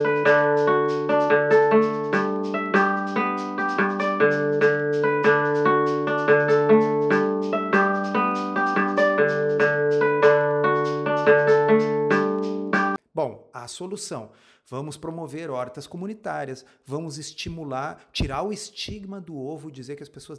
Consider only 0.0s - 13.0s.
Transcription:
Already playing: kora D3 D5
0.04 kora B4
0.15 shaker
0.25 kora D3 D4, shaker
0.37 shaker
0.57 shaker
0.67 kora F#4
0.89 shaker
1.09 kora D4, shaker
1.20 shaker
1.30 kora D3
1.51 kora A4, shaker
1.61 shaker
1.71 kora A3
1.82 shaker
1.93 shaker
2.03 shaker
2.13 kora G2, shaker
2.44 shaker
2.54 kora E5
2.74 kora G2 G4, shaker
2.96 shaker
3.07 shaker
3.16 kora B3
3.38 shaker
3.58 kora G4, shaker
3.69 shaker
3.78 kora G2, shaker
3.89 shaker
4.00 kora D5, shaker
4.20 kora D3
4.31 shaker
4.52 shaker
4.61 kora D3, shaker
4.93 shaker
5.03 kora B4
5.24 kora D3 D4, shaker
5.44 shaker
5.55 shaker
5.65 kora F#4
5.87 shaker
6.07 kora D4, shaker
6.18 shaker
6.28 kora D3, shaker
6.39 shaker
6.48 kora A4, shaker
6.69 kora A3
6.81 shaker
7.01 shaker
7.10 kora G2, shaker
7.42 shaker
7.53 kora E5
7.73 kora G2 G4, shaker
7.94 shaker
8.04 shaker
8.14 kora B3
8.35 shaker
8.56 kora G4, shaker
8.66 shaker
8.76 kora G2, shaker
8.87 shaker
8.97 kora D5, shaker
9.18 kora D3
9.29 shaker
9.49 shaker
9.60 kora D3, shaker
9.91 shaker
10.01 kora B4
10.22 kora D3 D4, shaker
10.64 kora F#4
10.75 shaker
10.85 shaker
11.06 kora D4
11.17 shaker
11.26 kora D3, shaker
11.38 shaker
11.47 kora A4, shaker
11.68 kora A3
11.80 shaker
12.10 kora G2, shaker
12.43 shaker
12.73 kora G2 G4, shaker

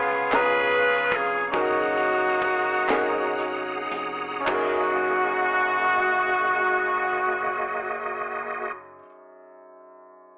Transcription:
Already playing: fingered electric bass C#2, upright piano C#3 B3 C#4 G#4 B4 F5, saxophone section B3 F4 G#4, tonewheel organ G#4 F5 C#6
0.31 fingered electric bass D#2, upright piano B3 C#4 F4 G#4 A#5, saxophone section B4, snare, clap, closed hi-hat
0.35 saxophone section F4 G#4
0.71 closed hi-hat
1.12 fingered electric bass F1, saxophone section G#4, kick, closed hi-hat
1.51 fingered electric bass F#1, upright piano C#4 D#4 F#4 G#4 A#4, tonewheel organ F#5 A#5 D#6, kick, closed hi-hat
1.56 saxophone section A#3 D#4 F#4
1.98 closed hi-hat
2.42 kick, closed hi-hat
2.88 fingered electric bass G#1, upright piano C#4 D#4 F#4 G#4 A#4, snare, clap, closed hi-hat
3.39 closed hi-hat
3.91 fingered electric bass F1, closed hi-hat
4.40 upright piano C#4 D#4
4.47 fingered electric bass F#1, upright piano F#2 F#4 G#4, tonewheel organ A#3 F#4 G#4 D#5, saxophone section F#4, kick, clap, floor tom, crash
4.54 upright piano A#4

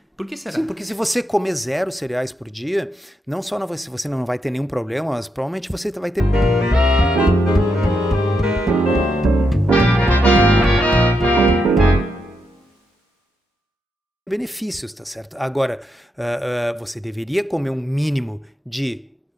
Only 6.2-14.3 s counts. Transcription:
Already playing: upright bass G1
6.32 saxophone section G3 D4 F4 A#4
6.42 upright bass A#1
6.60 saxophone section A#3 F4 G4 D5
6.71 upright bass C2, saxophone section C4 G4 A#4 E5
6.99 upright bass E2, saxophone section C#4 G4 A#4 F5
7.15 grand piano F3 G#3 C4 D#4 G4, saxophone section E4 A#4 C5 G5
7.27 upright bass F2
7.45 saxophone section D#3 G#3 C4 G4
7.55 upright bass G2, saxophone section D#3 G3 C4 G#4
7.73 saxophone section G3 C4 D#4 A#4
7.83 upright bass F2, saxophone section D#3 G3 C4 G#4
8.11 upright bass G2, saxophone section D#3 G#3 C4 G4
8.39 upright bass G#2, saxophone section G#3 D#4 G4 A#4
8.56 muted upright bass stroke
8.67 upright bass F2, saxophone section D#3 G3 C4 G#4, grand piano F3 G#3 C4 D#4 G4
8.85 trombone section F#3 A3 C4, saxophone section A3 D4 F#4 C5
8.95 upright bass D2
9.23 upright bass C2, grand piano F#3 A3 C4 D4 C5
9.52 upright bass G1
9.68 trombone section A#2 C#3 G3, grand piano G3 A#3 C#4 F4 A#4, trumpet section A#3 C#4 G4
9.80 upright bass A#1
9.94 trombone section C#3 F3 A#3, trumpet section G3 C#4 F4 A#4
10.06 upright bass C2, trombone section F3 G3 C4, trumpet section A#3 F4 G4 C5
10.22 trombone section G3 A#3 F4, grand piano G3 A#3 C4 F4 A#4, trumpet section C4 G4 A#4 F5
10.36 upright bass G#1
10.62 upright bass G1, trombone section F3 A#3 C#4, trumpet section A#3 F4 G4 C#5
10.78 trombone section F3 A#3 D#4, trumpet section C#4 G4 A#4 D#5, muted upright bass stroke
10.92 upright bass A#1
11.19 upright bass C2, trombone section G3 A#3 F4, trumpet section C4 G4 A#4 F5
11.37 grand piano G3 A#3 C4 F4 A#4
11.48 upright bass D#2
11.64 grand piano F3 G#3 C4 D#4 A#4, muted upright bass stroke
11.76 upright bass F1, trombone section F2 C3 D#3 G#3, grand piano F3 G#3 C4 D#4 G4, trumpet section D#4 G4 C5 G#5

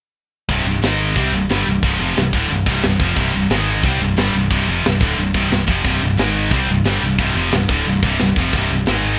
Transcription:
0.49 picked electric bass C1, distorted electric guitar C2 G2 C3, kick, crash
0.64 picked electric bass C1, distorted electric guitar C2 G2, crash
0.81 picked electric bass G#1, distorted electric guitar G#2 D#3 G#3, snare, crash
0.99 crash
1.16 picked electric bass C2, distorted electric guitar C3 G3 C4, kick, crash
1.33 picked electric bass C1, distorted electric guitar C2 G2, crash
1.49 picked electric bass G1, distorted electric guitar G2 D3 G3, snare, crash
1.66 picked electric bass C1, distorted electric guitar C2 G2, crash
1.82 picked electric bass C1, distorted electric guitar C2 G2 C3, kick, crash
2.00 picked electric bass F1, distorted electric guitar F2 C3 F3, crash
2.16 picked electric bass C1, distorted electric guitar C2 G2, snare, crash
2.33 picked electric bass D1, distorted electric guitar D2 A2 D3, kick, crash
2.50 picked electric bass C1, distorted electric guitar C2 G2, crash
2.66 picked electric bass C1, distorted electric guitar C2 G2 C3, kick, crash
2.82 picked electric bass C1, distorted electric guitar C2 G2, snare, crash
2.99 picked electric bass F1, distorted electric guitar F2 C3 F3, kick, crash
3.16 picked electric bass C1, distorted electric guitar C2 G2 C3, kick, crash
3.33 picked electric bass C1, distorted electric guitar C2 G2, crash
3.50 picked electric bass G#1, distorted electric guitar G#2 D#3 G#3, snare, crash
3.67 crash
3.83 picked electric bass C2, distorted electric guitar C3 G3 C4, kick, crash
3.99 picked electric bass C1, distorted electric guitar C2 G2, crash
4.16 picked electric bass G1, distorted electric guitar G2 D3 G3, snare, crash
4.33 picked electric bass C1, distorted electric guitar C2 G2, crash
4.50 picked electric bass C1, distorted electric guitar C2 G2 C3, kick, crash
4.67 picked electric bass F1, distorted electric guitar F2 C3 F3, crash
4.84 picked electric bass C1, distorted electric guitar C2 G2, snare, crash
5.01 picked electric bass D1, distorted electric guitar D2 A2 D3, kick, crash
5.17 picked electric bass C1, distorted electric guitar C2 G2, crash
5.34 picked electric bass C1, distorted electric guitar C2 G2 C3, kick, crash
5.51 picked electric bass C1, distorted electric guitar C2 G2, snare, crash
5.68 picked electric bass F1, distorted electric guitar F2 C3 F3, kick, crash
5.84 picked electric bass C1, distorted electric guitar C2 G2 C3, kick, crash
6.01 picked electric bass C1, distorted electric guitar C2 G2, crash
6.17 picked electric bass G#1, distorted electric guitar G#2 D#3 G#3, snare, crash
6.34 crash
6.51 picked electric bass C2, distorted electric guitar C3 G3 C4, kick, crash
6.68 picked electric bass C1, distorted electric guitar C2 G2, crash
6.84 picked electric bass G1, distorted electric guitar G2 D3 G3, snare, crash
7.01 picked electric bass C1, distorted electric guitar C2 G2, crash
7.18 picked electric bass C1, distorted electric guitar C2 G2 C3, kick, crash
7.35 picked electric bass F1, distorted electric guitar F2 C3 F3, crash
7.51 picked electric bass C1, distorted electric guitar C2 G2, snare, crash
7.68 picked electric bass D1, distorted electric guitar D2 A2 D3, kick, crash
7.85 picked electric bass C1, distorted electric guitar C2 G2, crash
8.03 picked electric bass C1, distorted electric guitar C2 G2 C3, kick, crash
8.18 picked electric bass C1, distorted electric guitar C2 G2, snare, crash
8.36 picked electric bass F1, distorted electric guitar F2 C3 F3, kick, crash
8.53 picked electric bass C1, distorted electric guitar C2 G2 C3, kick, crash
8.70 picked electric bass C1, distorted electric guitar C2 G2, crash
8.86 picked electric bass G#1, distorted electric guitar G#2 D#3 G#3, snare, crash
9.03 crash

